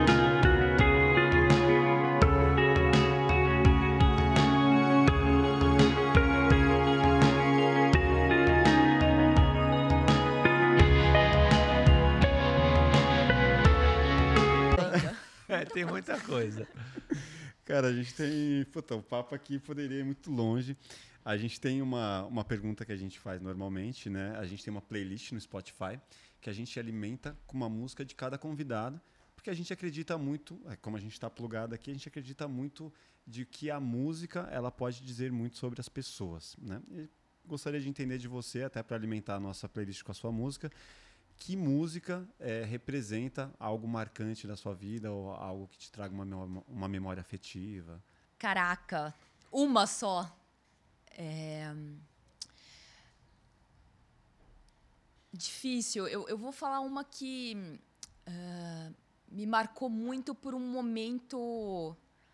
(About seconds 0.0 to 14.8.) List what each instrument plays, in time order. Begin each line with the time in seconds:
Already playing: clean electric guitar C#3 F4, ambient pad G#4 C#5 F5 B5
0.07 electric slide guitar F4, clean electric guitar G#4, snare
0.25 clean electric guitar B3
0.43 electric slide guitar F#4, kick, floor tom
0.61 clean electric guitar B3
0.79 clean electric guitar C#3 G#4, electric slide guitar G#4, kick, floor tom
0.97 clean electric guitar F4
1.15 electric slide guitar F4, clean electric guitar G#4
1.32 clean electric guitar F4, floor tom
1.50 clean electric guitar G#4, snare
1.69 clean electric guitar B3
1.86 clean electric guitar F4
2.04 clean electric guitar B3
2.21 clean electric guitar C#3, ambient pad A3 C#4 F#5 G#5 C#6, electric slide guitar A4, kick, floor tom
2.39 clean electric guitar F#4
2.57 electric slide guitar F#4, clean electric guitar G#4
2.75 clean electric guitar F#4, floor tom
2.93 clean electric guitar G#4, snare
3.11 clean electric guitar C#4
3.29 clean electric guitar F#4, floor tom
3.47 clean electric guitar C#4
3.65 clean electric guitar C#3 G#4, kick, floor tom
3.82 clean electric guitar F#4
4.00 clean electric guitar G#4, kick
4.18 clean electric guitar F#4, floor tom
4.36 clean electric guitar G#4, snare
4.54 clean electric guitar C#4
4.72 clean electric guitar F#4
4.90 clean electric guitar C#4
5.07 clean electric guitar C#3 G#4, electric slide guitar G#4, ambient pad A#4 F5, kick, floor tom
5.26 clean electric guitar F4
5.44 clean electric guitar G#4
5.61 clean electric guitar F4, floor tom
5.79 clean electric guitar G#4, snare
5.97 clean electric guitar C#4
6.15 clean electric guitar F4, electric slide guitar A#4, kick, floor tom
6.33 clean electric guitar C#4
6.50 clean electric guitar C#3 G#4, electric slide guitar G#4, kick, floor tom
6.69 clean electric guitar F4
6.87 clean electric guitar G#4
7.04 clean electric guitar F4, floor tom
7.22 clean electric guitar G#4, snare
7.40 clean electric guitar C#4
7.58 clean electric guitar F4
7.76 clean electric guitar C#4
7.93 clean electric guitar C#3 G#4, electric slide guitar F#4, ambient pad B4 D#5 D#6, kick, floor tom
8.12 clean electric guitar D#4
8.30 electric slide guitar F4, clean electric guitar G#4
8.47 clean electric guitar D#4, floor tom
8.65 electric slide guitar D#4, clean electric guitar G#4, snare
8.84 clean electric guitar B3
9.01 clean electric guitar D#4, floor tom
9.19 clean electric guitar B3
9.37 clean electric guitar C#3 G#4, kick, floor tom
9.55 clean electric guitar D#4
9.72 clean electric guitar G#4
9.90 clean electric guitar D#4, floor tom
10.08 clean electric guitar G#4, snare
10.26 clean electric guitar B3
10.44 clean electric guitar D#4, electric slide guitar F4
10.62 clean electric guitar B3
10.77 fingered electric bass C#2, overdriven electric guitar C#3 F3 G#3, clean electric guitar C#3 G#4, electric slide guitar G#4, ambient pad F5 G#5 C#6, kick, floor tom
10.82 overdriven electric guitar B3 F4 G#4
10.98 clean electric guitar F4
11.15 clean electric guitar G#4, electric slide guitar D#5
11.32 fingered electric bass C#2, clean electric guitar F4, floor tom
11.51 clean electric guitar G#4, snare
11.70 clean electric guitar B3
11.86 fingered electric bass C#2, clean electric guitar F4, kick, floor tom
12.04 clean electric guitar B3
12.21 clean electric guitar C#3 G#4, overdriven electric guitar G#3 B3 F4, electric slide guitar C#5, kick, floor tom
12.27 overdriven electric guitar G#4
12.40 clean electric guitar F4
12.57 fingered electric bass D#2, clean electric guitar G#4
12.76 clean electric guitar F4, floor tom
12.92 overdriven electric guitar G#3 B3 F4, clean electric guitar G#4, snare
12.97 overdriven electric guitar G#4
13.12 clean electric guitar B3
13.29 fingered electric bass B1, clean electric guitar F4, electric slide guitar B4
13.47 clean electric guitar B3
13.59 electric slide guitar B4
13.64 fingered electric bass C#2, overdriven electric guitar C#3 A3 C#4 F#4, clean electric guitar C#3, ambient pad A3 F#5, electric slide guitar A4, kick, floor tom
13.83 clean electric guitar F#4
14.02 overdriven electric guitar C#4 F#4
14.18 clean electric guitar F#4, floor tom
14.36 electric slide guitar G#4, clean electric guitar G#4, snare
14.54 clean electric guitar C#4
14.71 fingered electric bass C#2, clean electric guitar F#4, floor tom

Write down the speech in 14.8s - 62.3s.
né? ainda. É, tem muita coisa. Cara, a gente tem. Puta, o papo aqui poderia ir muito longe. A gente tem uma, uma pergunta que a gente faz normalmente, né? A gente tem uma playlist no Spotify que a gente alimenta com uma música de cada convidado, porque a gente acredita muito, é, como a gente está plugado aqui, a gente acredita muito de que a música ela pode dizer muito sobre as pessoas, né? E gostaria de entender de você, até para alimentar a nossa playlist com a sua música, que música é, representa algo marcante da sua vida ou algo que te traga uma, memó- uma memória afetiva? Caraca, uma só. É... Difícil. Eu, eu vou falar uma que ah, me marcou muito por um momento